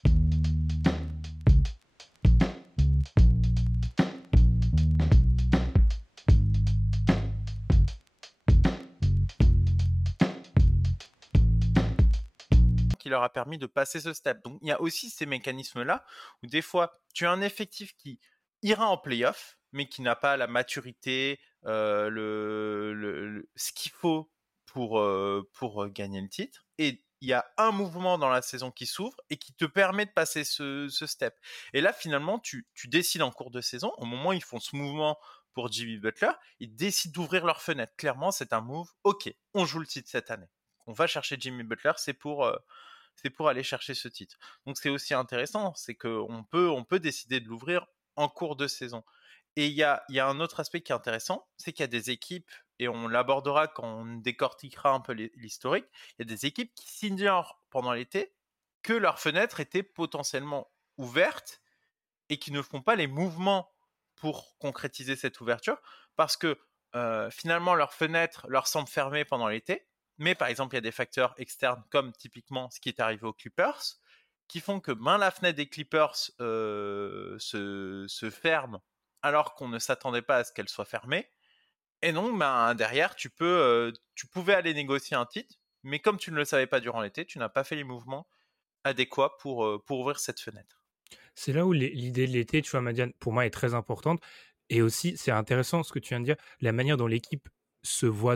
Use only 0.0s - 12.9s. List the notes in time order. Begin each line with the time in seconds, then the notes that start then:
0.05 D#2, kick, closed hi-hat
0.32 closed hi-hat
0.44 closed hi-hat
0.70 closed hi-hat
0.85 snare, closed hi-hat
1.24 closed hi-hat
1.47 C#2, kick, closed hi-hat
1.65 closed hi-hat
2.00 closed hi-hat
2.25 A#1, kick, closed hi-hat
2.40 snare, closed hi-hat
2.78 C#2, closed hi-hat
3.06 closed hi-hat
3.17 A#1, kick, closed hi-hat
3.43 closed hi-hat
3.57 closed hi-hat
3.83 closed hi-hat
3.98 snare, closed hi-hat
4.33 A#1, kick, closed hi-hat
4.62 closed hi-hat
4.73 D#2
4.78 closed hi-hat
5.00 snare
5.11 B1, kick, closed hi-hat
5.38 closed hi-hat
5.52 snare, closed hi-hat
5.75 kick
5.90 closed hi-hat
6.18 closed hi-hat
6.28 G#1, kick, closed hi-hat
6.54 closed hi-hat
6.67 closed hi-hat
6.93 closed hi-hat
7.07 snare, closed hi-hat
7.47 closed hi-hat
7.70 F#1, kick, closed hi-hat
7.88 closed hi-hat
8.23 closed hi-hat
8.48 F1, kick, closed hi-hat
8.64 snare, closed hi-hat
9.02 F#1, closed hi-hat
9.29 closed hi-hat
9.40 F1, kick, closed hi-hat
9.67 closed hi-hat
9.79 closed hi-hat
10.06 closed hi-hat
10.20 snare, closed hi-hat
10.44 closed hi-hat
10.56 F1, kick, closed hi-hat
10.85 closed hi-hat
11.00 closed hi-hat
11.22 closed hi-hat
11.35 A1, kick, closed hi-hat
11.62 closed hi-hat
11.75 snare, closed hi-hat
11.99 kick, closed hi-hat
12.13 closed hi-hat
12.40 closed hi-hat
12.52 A#1, kick, closed hi-hat
12.78 closed hi-hat
12.90 closed hi-hat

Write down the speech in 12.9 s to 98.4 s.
qui leur a permis de passer ce step. Donc, il y a aussi ces mécanismes-là où des fois, tu as un effectif qui ira en playoff, mais qui n'a pas la maturité, euh, le, le, ce qu'il faut pour euh, pour gagner le titre. Et il y a un mouvement dans la saison qui s'ouvre et qui te permet de passer ce, ce step. Et là, finalement, tu, tu décides en cours de saison, au moment où ils font ce mouvement pour Jimmy Butler, ils décident d'ouvrir leur fenêtre. Clairement, c'est un move. Ok, on joue le titre cette année. On va chercher Jimmy Butler, c'est pour euh, c'est pour aller chercher ce titre. Donc c'est aussi intéressant, c'est que on peut on peut décider de l'ouvrir en cours de saison. Et il y a y a un autre aspect qui est intéressant, c'est qu'il y a des équipes et on l'abordera quand on décortiquera un peu l'historique, il y a des équipes qui s'ignorent pendant l'été que leur fenêtre était potentiellement ouverte et qui ne font pas les mouvements pour concrétiser cette ouverture parce que euh, finalement leur fenêtre leur semble fermée pendant l'été. Mais par exemple, il y a des facteurs externes comme typiquement ce qui est arrivé aux Clippers qui font que ben, la fenêtre des Clippers euh, se, se ferme alors qu'on ne s'attendait pas à ce qu'elle soit fermée et donc, ben, derrière, tu peux, euh, tu pouvais aller négocier un titre, mais comme tu ne le savais pas durant l'été, tu n'as pas fait les mouvements adéquats pour, euh, pour ouvrir cette fenêtre. C'est là où l'idée de l'été, tu vois, Madiane, pour moi, est très importante. Et aussi, c'est intéressant ce que tu viens de dire, la manière dont l'équipe se voit